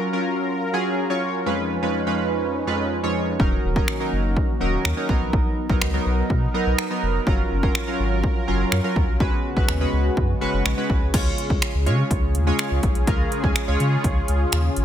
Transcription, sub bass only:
3.40 D#1
3.64 D#1
4.12 F#1
4.61 D#1
4.85 D#2
5.09 B1
5.21 A#1
5.33 B1
5.70 A#1
5.82 C#2
6.06 B1
6.30 B2
6.66 B1
7.03 F1
7.27 F#1
7.51 F#1
7.99 G#1
8.48 F#1
8.72 F#2
8.96 D#2
9.08 B1
9.20 C#2
9.57 B1
9.69 D#2
9.93 C#2
10.17 F#2
10.41 F#1
10.53 F#1
10.65 A#1
10.90 B1
11.02 C#2
11.14 C#2
11.50 C#2
11.74 C#2
11.87 C#3
12.11 C#2
12.35 D#2
12.71 C#2
12.83 A#1
12.95 B1
13.07 C#2
13.44 C#2
13.68 C#2
13.80 C#3
14.04 C#2
14.28 C#2
14.53 D#2
14.77 G#1

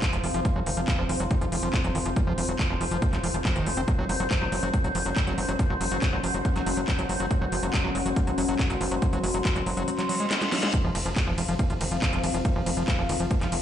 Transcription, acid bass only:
0.02 D#3
0.13 F3
0.24 F3
0.34 F3
0.45 F3
0.56 F#3
0.66 D#3
0.77 F3
0.88 F3
0.99 F3
1.09 F3
1.20 F#3
1.31 D#3
1.41 F3
1.52 F3
1.63 F3
1.74 F3
1.84 F#3
1.95 D#3
2.06 F3
2.16 F3
2.27 F3
2.38 F3
2.49 F#3
2.59 D#3
2.70 F3
2.81 F3
2.91 F3
3.02 F3
3.13 F#3
3.24 F3
3.34 F3
3.45 F3
3.56 D#3
3.66 C4
3.77 C4
3.88 F#3
3.99 F#3
4.09 F#3
4.20 F#3
4.31 F3
4.41 F#3
4.52 F#3
4.63 F#3
4.74 F#3
4.84 F#3
4.95 F3
5.06 F#3
5.16 F#3
5.27 F#3
5.38 F#3
5.49 F#3
5.59 F3
5.70 F#3
5.81 F#3
5.91 F#3
6.02 F#3
6.13 F#3
6.24 F3
6.34 F#3
6.45 F#3
6.56 F#3
6.66 F#3
6.77 F#3
6.88 F3
6.99 F#3
7.09 F#3
7.20 F#3
7.31 F#3
7.41 F#3
7.52 F3
7.63 F#3
7.74 F#3
7.84 F#3
7.95 F#3
8.06 F#3
8.16 F3
8.27 F#3
8.38 F#3
8.49 F#3
8.59 F#3
8.70 F#3
8.81 F3
8.91 F#3
9.02 F#3
9.13 F#3
9.23 F#3
9.34 F#3
9.45 F3
9.56 F#3
9.66 F#3
9.77 F#3
9.88 F#3
9.99 F#3
10.09 F#3
10.20 G#3
10.31 G#3
10.41 G#3
10.52 F#3
10.63 G#3
10.73 F3
10.84 F3
10.95 F3
11.06 F3
11.16 D#3
11.27 F3
11.38 F3
11.49 F3
11.59 F3
11.70 F3
11.81 D#3
11.91 F3
12.02 F3
12.13 F3
12.23 F3
12.34 F3
12.45 D#3
12.56 F3
12.66 F3
12.77 F3
12.88 F3
12.98 F3
13.09 D#3
13.20 F3
13.31 F3
13.41 F3
13.52 F3

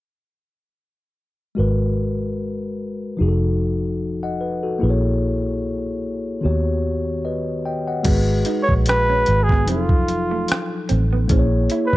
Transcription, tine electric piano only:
1.55 G#3 F#4 A#4
1.60 B4
3.17 F3 D#4 F#4
3.22 G#4
3.28 A4
4.23 D#5 F#5
4.41 B4
4.63 F#4 A4
4.79 A#3 E4 G#4
4.84 B4
4.90 C#5
6.41 D#3 B3 F#4 G4
6.45 C#5
7.25 B4 D#5
7.65 D#5 G5
7.88 D#5 F#5
8.03 G#3 F#4 G#4
8.08 B4
9.66 F3 F#3 D#4
9.70 G4
9.76 A4
11.28 A#3 E4 G#4
11.32 C5
11.39 C#5

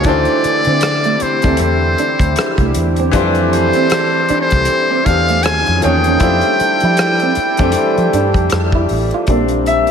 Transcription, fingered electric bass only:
0.05 D2
0.45 muted fingered electric bass stroke
0.67 D3
1.22 muted fingered electric bass stroke
1.45 D2
1.60 E2
2.20 D2
2.58 C2
2.76 E2
3.14 F2
4.30 muted fingered electric bass stroke
4.53 C2
5.07 E2
5.46 D#2
5.68 F2
5.85 E2
6.21 F2
6.61 muted fingered electric bass stroke
6.83 F3
7.37 muted fingered electric bass stroke
7.60 F2
7.98 F3
8.13 G2
8.35 F2
8.52 F2
8.91 A1
9.28 A#1

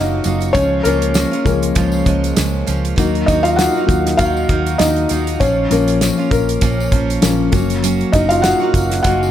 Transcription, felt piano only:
Already playing: F#3 A#3 C#4 D#4 F4 F#4 D#5 F5 F#5
0.53 C#4 C#5
0.83 A#3 A#4
1.45 F3 G#3 A#3 C#4 A#4
2.98 F#3 A#3 D#4
3.26 D#4 D#5
3.43 F4 F5
3.56 F#4 F#5
3.86 F#3 A#3 D#4
4.17 F#4 F5
4.78 D#4 D#5
5.40 C#4 C#5
5.70 F3 A#3 C#4 A#4
6.31 A#3 A#4
7.22 F3 A#3 C#4
7.52 F#3 A#3 C#4
8.12 D#4 D#5
8.29 F4 F5
8.42 F#4 F#5
9.03 F#4 F#5

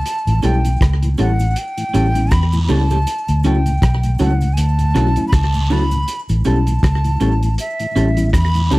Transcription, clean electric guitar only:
0.43 C#4 G4 A4
1.18 C#4 G4 A4
1.94 C#4 G4 A4
2.69 C#4 G4 A4
2.90 C#4 G4 A4
3.44 C#4 F#4 A4
4.19 C#4 F#4 A4
4.95 C#4 F#4 A4
5.70 C#4 F#4 A4
6.45 C#4 G4 A4
7.20 C#4 G4 A4
7.96 C#4 G4 A4
8.71 C#4 G4 A4

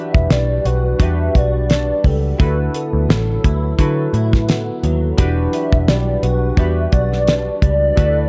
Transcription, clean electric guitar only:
Already playing: E3 F#3 D4
0.31 G3
0.65 F#4
1.01 G3
1.35 F#4
1.70 D4
2.05 G3
2.40 D3
2.74 B3
3.10 F#3
3.45 E4
3.79 F#3
4.14 E4
4.48 B3
4.84 F#3
5.19 E3
5.54 D4
5.89 G3
6.23 F#4
6.58 G3
6.93 F#4
7.28 D4
7.62 G3
7.97 D3

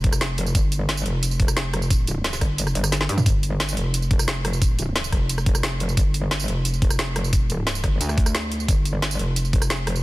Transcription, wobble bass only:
Already playing: F1
0.55 G1
1.06 F1
2.41 G1
2.75 G1
3.09 G2
3.26 G1
3.77 F1
5.12 F1
5.97 G1
6.48 F1
7.45 D#1
7.84 G1
8.01 D2
8.68 G1
9.19 F1

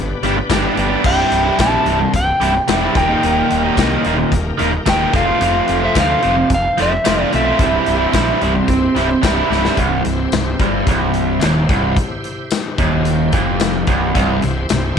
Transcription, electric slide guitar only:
Already playing: D5
1.06 G5
1.61 A5
2.16 G5
2.97 G5
4.89 G5
5.16 F5
5.85 E5
6.00 F5
6.54 F5
6.82 E5
7.35 E5

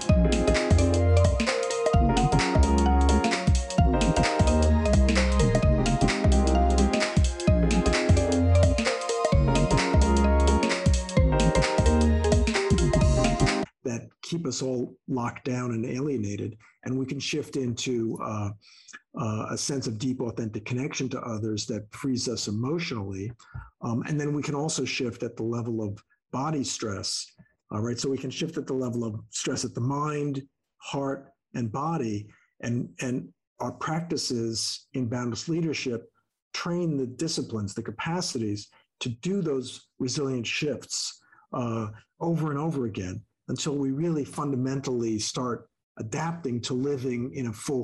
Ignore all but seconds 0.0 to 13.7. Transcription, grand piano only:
0.24 C4 D#4 F4 G#4
0.47 C4 D#4 F4 G#4
0.78 C4 D#4 F4 G#4
2.09 C#4 F4 G#4 A#4
2.32 C#4 F4 G#4 A#4
2.63 C#4 F4 G#4 A#4
3.09 C#4 F4 G#4 A#4
3.93 D#4 G4 A#4 C5
4.16 D#4 G4 A#4 C5
4.47 D#4 G4 A#4 C5
5.78 G#3 C4 D#4 G4
6.01 G#3 C4 D#4 G4
6.32 G#3 C4 D#4 G4
6.78 G#3 C4 D#4 G4
7.63 C4 D#4 F4 G#4
7.86 C4 D#4 F4 G#4
8.17 C4 D#4 F4 G#4
9.47 C#4 F4 G#4 A#4
9.71 C#4 F4 G#4 A#4
10.02 C#4 F4 G#4 A#4
10.48 C#4 F4 G#4 A#4
11.32 D#4 G4 A#4 C5
11.55 D#4 G4 A#4 C5
11.86 D#4 G4 A#4 C5
13.17 G#3 C4 D#4 G4
13.40 G#3 C4 D#4 G4

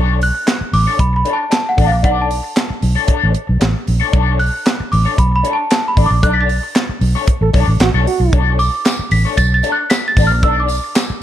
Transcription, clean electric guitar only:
Already playing: D4 A4 C#5
0.35 muted clean electric guitar stroke
0.46 muted clean electric guitar stroke
0.60 muted clean electric guitar stroke
0.87 D4 A4 C#5
0.99 muted clean electric guitar stroke
1.13 muted clean electric guitar stroke
1.25 D4 A4 C#5
1.39 muted clean electric guitar stroke
1.50 muted clean electric guitar stroke
1.65 muted clean electric guitar stroke
1.77 D4 A4 D5
1.91 muted clean electric guitar stroke
2.03 D4 A4 D5
2.43 muted clean electric guitar stroke
2.56 muted clean electric guitar stroke
2.69 muted clean electric guitar stroke
2.95 D4 A4 C#5
3.07 D4 A4 C#5
3.34 muted clean electric guitar stroke
3.47 muted clean electric guitar stroke
3.60 muted clean electric guitar stroke
3.74 muted clean electric guitar stroke
4.00 D4 A4 C#5
4.12 D4 A4 C#5
4.53 muted clean electric guitar stroke
4.66 muted clean electric guitar stroke
4.79 muted clean electric guitar stroke
5.05 D4 A4 C#5
5.17 muted clean electric guitar stroke
5.32 muted clean electric guitar stroke
5.43 D4 A4 C#5
5.59 muted clean electric guitar stroke
5.72 muted clean electric guitar stroke
5.85 muted clean electric guitar stroke
5.97 D4 A4 D5
6.12 muted clean electric guitar stroke
6.23 D4 A4 D5
6.63 muted clean electric guitar stroke
6.76 muted clean electric guitar stroke
6.90 muted clean electric guitar stroke
7.15 D4 A4 C#5
7.28 muted clean electric guitar stroke
7.42 muted clean electric guitar stroke
7.53 D4 A4 C#5
7.68 muted clean electric guitar stroke
7.80 muted clean electric guitar stroke
7.94 D4 A4 C#5
8.07 muted clean electric guitar stroke
8.20 muted clean electric guitar stroke
8.33 D4 A4 C#5
8.74 muted clean electric guitar stroke
8.86 muted clean electric guitar stroke
8.99 muted clean electric guitar stroke
9.25 D4 A4 C#5
9.38 muted clean electric guitar stroke
9.52 muted clean electric guitar stroke
9.63 D4 A4 C#5
9.78 muted clean electric guitar stroke
9.90 muted clean electric guitar stroke
10.05 muted clean electric guitar stroke
10.18 D4 A4 D5
10.32 muted clean electric guitar stroke
10.44 D4 A4 D5
10.84 muted clean electric guitar stroke
10.95 muted clean electric guitar stroke
11.10 muted clean electric guitar stroke

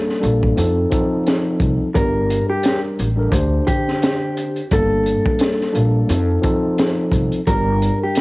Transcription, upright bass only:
0.23 A#1
0.58 F2
1.60 C2
1.96 G1
2.99 A1
3.32 D2
4.71 G1
5.75 A#1
6.10 F2
7.12 C2
7.47 G1

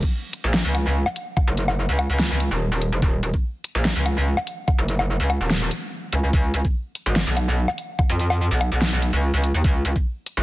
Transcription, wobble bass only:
0.44 A#1
0.65 C#2
1.48 F#1
1.89 C#2
2.10 C#2
2.51 D#1
2.72 D#1
2.92 F1
3.02 D#1
3.23 D#1
3.75 A#1
3.96 C#2
4.79 F#1
5.20 C#2
5.41 D#1
6.13 C#2
6.33 C#2
6.54 C#2
7.06 G#1
7.27 B1
8.10 F2
8.51 B1
8.72 B1
9.13 C#2
9.34 C#2
9.54 D#2
9.64 C#2
9.85 C#2
10.37 G#1

